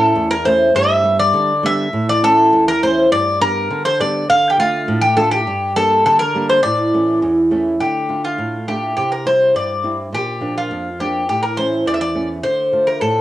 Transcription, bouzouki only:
Already playing: A4
0.31 A#4
0.45 C5
0.76 E5
1.19 D5
1.66 E5
2.09 D5
2.24 A4
2.68 A#4
2.83 C5
3.12 D5
3.41 A#4
3.85 C5
4.01 D5
4.30 F5
4.50 G4
4.60 F4
5.02 G4
5.17 A4
5.31 G4
5.76 A4
6.06 A4
6.19 A#4
6.50 C5
6.63 D5
7.80 G4
8.24 F4
8.68 G4
8.97 G4
9.12 A#4
9.27 C5
9.56 D5
10.14 G4
10.58 F4
11.00 G4
11.29 G4
11.43 A#4
11.57 C5
11.87 D5
11.94 E5
12.01 D5
12.43 C5
12.87 A#4
13.01 A4

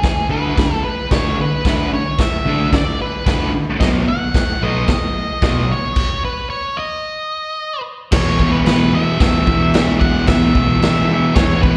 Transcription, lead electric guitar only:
Already playing: G#4
0.31 B4
0.84 B4
1.12 C#5
1.41 B4
1.94 C#5
2.21 E5
2.75 D5
3.02 B4
3.80 D#5
4.08 F#5
4.64 D#5
5.72 C#5
6.25 B4
6.50 C#5
6.77 D#5
8.14 C#5
8.52 B4
8.66 B4
8.94 E5
10.00 F#5
10.28 E5
11.36 C#5
11.62 B4

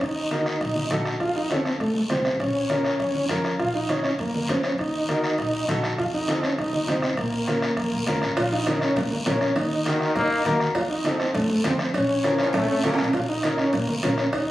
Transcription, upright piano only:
0.31 D#4 F#4 A#4
0.91 D#4 F#4 A4
1.51 C4 F4 A4
2.10 C4 F4 C5
2.70 C#4 F4 A#4
3.29 C#4 F4 A#4
3.89 C#4 F4 C#5
4.49 C#4 F4 C5
5.09 D#4 F#4 A#4
5.69 D#4 F#4 A4
6.29 C4 F4 A4
6.88 C4 F4 C5
7.47 C#4 F4 A#4
8.08 C#4 F4 A#4
8.67 C#4 F4 A#4
9.26 C#4 F4 A#4
9.86 D#4 F#4 A#4
10.46 D#4 F#4 A#4
11.05 C4 F4 A4
11.65 C4 F4 C5
12.24 C#4 F4 A#4
12.84 C#4 F4 A4
13.43 C#4 F4 A#4
14.03 C#4 F4 A#4

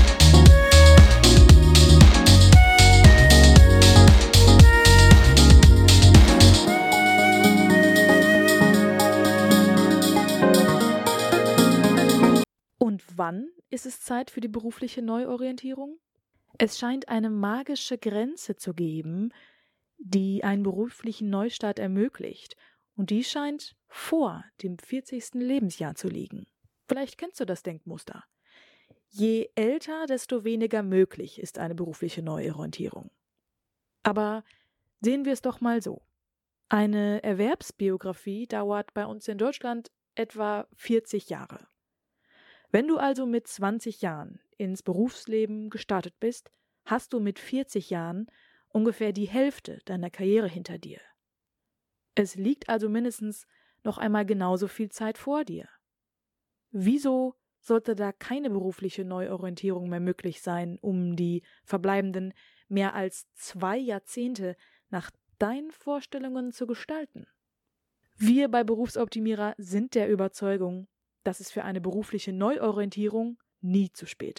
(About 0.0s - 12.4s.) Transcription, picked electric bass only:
0.20 D#2
0.72 D#2
1.11 A#1
1.49 D#2
1.89 D#2
2.27 F#1
2.79 F#1
3.18 C#2
3.56 F#1
3.95 F#1
4.34 F#1
4.85 F#1
5.25 C#2
5.63 F#1
6.02 F#1
6.40 F#1

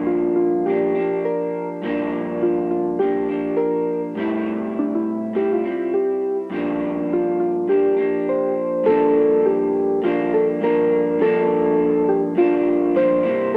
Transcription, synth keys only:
0.07 F4
0.36 F4
0.66 G4
1.25 A#4
2.43 F4
2.71 F4
2.99 G4
3.57 A#4
4.79 D4
4.95 E4
5.36 G4
5.53 F4
5.94 G4
7.13 F4
7.40 F4
7.69 G4
8.29 C5
8.86 A4
9.46 G4
10.04 F4
10.34 A4
10.64 A#4
11.22 A4
12.09 G4
12.38 F4
12.96 C5

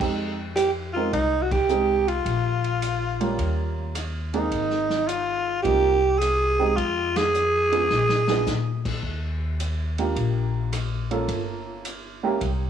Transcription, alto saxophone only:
0.56 G4
0.93 F4
1.13 D#4
1.42 F#4
1.52 G4
2.08 F4
4.34 D#4
5.08 F4
5.62 G4
6.19 G#4
6.76 F4
7.17 G#4

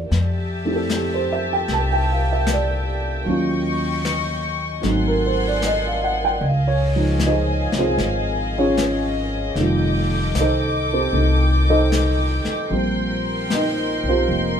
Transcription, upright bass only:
0.11 F2
1.69 C2
3.26 D#2
4.84 G#1
6.41 C#2
7.73 C2
7.98 G#1
9.55 F1
10.34 C2
11.13 C2
12.46 muted upright bass stroke
12.70 A#1
14.04 B1
14.29 F1

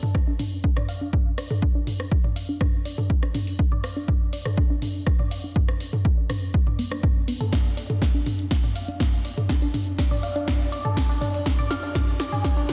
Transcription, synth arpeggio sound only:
0.03 A4
0.15 D4
0.27 D4
0.39 D4
0.64 D4
0.77 D5
0.89 F5
1.01 D4
1.13 D4
1.38 D5
1.50 A4
1.62 D4
1.75 D4
1.87 D4
2.11 D4
2.24 D5
2.36 F5
2.49 D4
2.61 D4
2.85 D5
2.98 A4
3.10 D4
3.23 D4
3.35 D4
3.59 D4
3.72 D5
3.84 F5
3.96 D4
4.08 D4
4.33 D5
4.46 A4
4.58 D4
4.70 D4
4.82 D4
5.07 D4
5.19 D5
5.31 F5
5.44 D4
5.56 D4
5.80 D5
5.93 A4
6.05 D4
6.18 D4
6.30 D4
6.54 D4
6.67 D5
6.79 B3
6.91 D4
7.03 D4
7.28 B3
7.40 A4
7.52 D4
7.77 D5
7.90 A4
8.02 D4
8.14 D4
8.26 D4
8.51 D4
8.64 D5
8.76 F5
8.88 D4
9.00 D4
9.25 D5
9.37 A4
9.49 D4
9.62 D4
9.74 D4
9.98 D4
10.11 D5
10.23 F5
10.36 D4
10.48 D4
10.72 D5
10.85 A4
10.97 D4
11.09 D4
11.21 D4
11.46 D4
11.59 D5
11.70 F5
11.83 D4
11.95 D4
12.20 D5
12.32 G#4
12.44 D4
12.57 D4
12.69 D4

